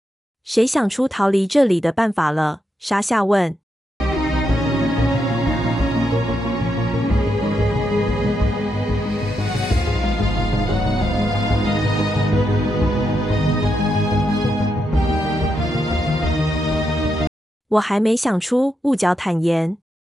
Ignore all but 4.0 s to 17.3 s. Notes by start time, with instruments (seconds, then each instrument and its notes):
Already playing: double bass section C2, ambient pad D#3 C4 D#4 G4, viola section C4 D#4, french horn section G4, cello section G4, violin section D#5 G5
4.00 analog synth bass C2, synth arpeggio sound D#3
4.16 analog synth bass C2, synth arpeggio sound C3, cello section D#4, french horn section D#4
4.33 analog synth bass C2, synth arpeggio sound C4
4.48 double bass section A#1, analog synth bass A#2, ambient pad F3 A#3 A#4 C#5, synth arpeggio sound A#3, cello section C#4, french horn section C#4, viola section C#4 F4, violin section C#5 A#5, taiko
4.66 analog synth bass A#2, synth arpeggio sound A#4
4.81 analog synth bass A#3, synth arpeggio sound F4
4.98 analog synth bass A#2, synth arpeggio sound A#3, taiko
5.14 analog synth bass A#2, violin section F5, taiko mid
5.31 analog synth bass A#3, synth arpeggio sound F4, taiko mid
5.47 analog synth bass A#2, synth arpeggio sound A#3, cello section D#4, french horn section D#4, violin section F5, taiko
5.63 analog synth bass A#3, synth arpeggio sound F4, taiko mid
5.79 analog synth bass A#2, synth arpeggio sound A#3, cello section C#4, french horn section C#4, violin section D#5, taiko
5.96 analog synth bass A#3
6.12 analog synth bass A#2, synth arpeggio sound A#4, violin section C#5
6.28 analog synth bass A#2, synth arpeggio sound A#3, taiko
6.44 analog synth bass A#3, cello section C#4, french horn section C#4, synth arpeggio sound F4
6.61 analog synth bass A#2, synth arpeggio sound C#4, taiko mid
6.77 analog synth bass A#2, synth arpeggio sound A#3
6.94 analog synth bass A#2, synth arpeggio sound A#4, taiko mid
7.09 double bass section G#1, analog synth bass G#2, ambient pad D#3 B3 G#4 D#5, synth arpeggio sound G#3, cello section G#4, viola section G#4, french horn section G#4, violin section B4 D#5 B5, taiko, cymbal swell
7.26 analog synth bass G#2, synth arpeggio sound G#4
7.42 analog synth bass G#3, synth arpeggio sound D#4
7.58 analog synth bass G#2, synth arpeggio sound G#3, taiko
7.75 analog synth bass G#2, viola section B3, taiko mid
7.91 analog synth bass G#3, synth arpeggio sound D#4, taiko mid
8.08 analog synth bass G#2, synth arpeggio sound G#3, taiko
8.24 analog synth bass G#3, synth arpeggio sound D#4, taiko mid
8.40 analog synth bass G#2, synth arpeggio sound G#3, taiko
8.57 analog synth bass G#3
8.73 analog synth bass G#2, synth arpeggio sound G#4
8.89 analog synth bass G#2, synth arpeggio sound G#3, taiko
9.05 analog synth bass G#3, synth arpeggio sound D#4
9.22 analog synth bass G#2, synth arpeggio sound B3, taiko mid
9.38 analog synth bass G#2, french horn section F#3, synth arpeggio sound G#3, violin section F#4 F#5
9.54 analog synth bass G#2, synth arpeggio sound G#4, taiko mid
9.70 double bass section G#1, cello section G#2, analog synth bass G#2, ambient pad D#3 B3 G#4 D#5, french horn section F3, synth arpeggio sound G#3, viola section B3 D#4, violin section F4 F5, taiko, sub drop
9.87 analog synth bass G#2, synth arpeggio sound G#4
10.03 analog synth bass G#3, synth arpeggio sound D#4
10.19 analog synth bass G#2, synth arpeggio sound G#3, taiko
10.36 analog synth bass G#2, taiko mid
10.53 analog synth bass G#3, synth arpeggio sound D#4, taiko mid
10.68 analog synth bass G#2, french horn section F#3, synth arpeggio sound G#3, violin section F#4 F#5, taiko
10.85 analog synth bass G#3, synth arpeggio sound D#4, taiko mid
11.01 analog synth bass G#2, french horn section F3, synth arpeggio sound G#3, violin section F4 F5, taiko
11.18 analog synth bass G#3
11.34 analog synth bass G#2, synth arpeggio sound G#4
11.51 analog synth bass G#2, synth arpeggio sound G#3, taiko
11.66 french horn section D#3, analog synth bass G#3, violin section D#4 D#5, synth arpeggio sound D#4
11.83 analog synth bass G#2, synth arpeggio sound B3, taiko mid
11.99 analog synth bass G#2, synth arpeggio sound G#3
12.16 analog synth bass G#2, synth arpeggio sound G#4, taiko mid
12.31 analog synth bass G#2, french horn section B2, synth arpeggio sound G#3, violin section B3 B4, taiko
12.49 analog synth bass G#2, synth arpeggio sound G#4
12.65 analog synth bass G#3, synth arpeggio sound D#4
12.81 analog synth bass G#2, synth arpeggio sound G#3, taiko
12.97 analog synth bass G#2, taiko mid
13.14 analog synth bass G#3, synth arpeggio sound D#4, taiko mid
13.30 analog synth bass G#2, french horn section D#3, synth arpeggio sound G#3, violin section D#4 D#5, taiko
13.46 analog synth bass G#3, synth arpeggio sound D#4, taiko mid
13.62 analog synth bass G#2, synth arpeggio sound G#3, french horn section G#3, violin section G#4 G#5, taiko
13.79 analog synth bass G#3
13.95 analog synth bass G#2, synth arpeggio sound G#4
14.12 analog synth bass G#2, synth arpeggio sound G#3, taiko
14.28 french horn section G#3, analog synth bass G#3, synth arpeggio sound D#4, violin section G#4 G#5
14.44 analog synth bass G#2, synth arpeggio sound B3, taiko mid
14.60 analog synth bass G#2, synth arpeggio sound G#3
14.77 analog synth bass G#2, synth arpeggio sound G#4, taiko mid
14.92 analog synth bass D#2, double bass section D#2, cello section D#3, synth arpeggio sound D#3, ambient pad D#3 A#3 G4 D#5, french horn section G3, viola section A#3 D#4, violin section G4 G5, taiko
15.09 analog synth bass D#2, synth arpeggio sound D#4
15.25 analog synth bass D#3, synth arpeggio sound A#3
15.41 analog synth bass D#2, synth arpeggio sound D#3, taiko
15.57 analog synth bass D#2, french horn section F3, violin section F4 F5, taiko mid
15.74 analog synth bass D#3, synth arpeggio sound A#3, taiko mid
15.90 analog synth bass D#2, synth arpeggio sound D#3, taiko
16.07 analog synth bass D#3, synth arpeggio sound A#3, taiko mid
16.23 analog synth bass D#2, synth arpeggio sound D#3, french horn section D#3, violin section D#4 D#5, taiko
16.39 analog synth bass D#3
16.56 analog synth bass D#2, synth arpeggio sound D#4
16.71 analog synth bass D#2, synth arpeggio sound D#3, taiko
16.88 analog synth bass D#3, synth arpeggio sound A#3
17.04 analog synth bass D#2, synth arpeggio sound G3, taiko mid
17.20 analog synth bass D#2, synth arpeggio sound D#3, french horn section F3, violin section F4 F5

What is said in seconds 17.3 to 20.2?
“我还没想出。”雾角坦言。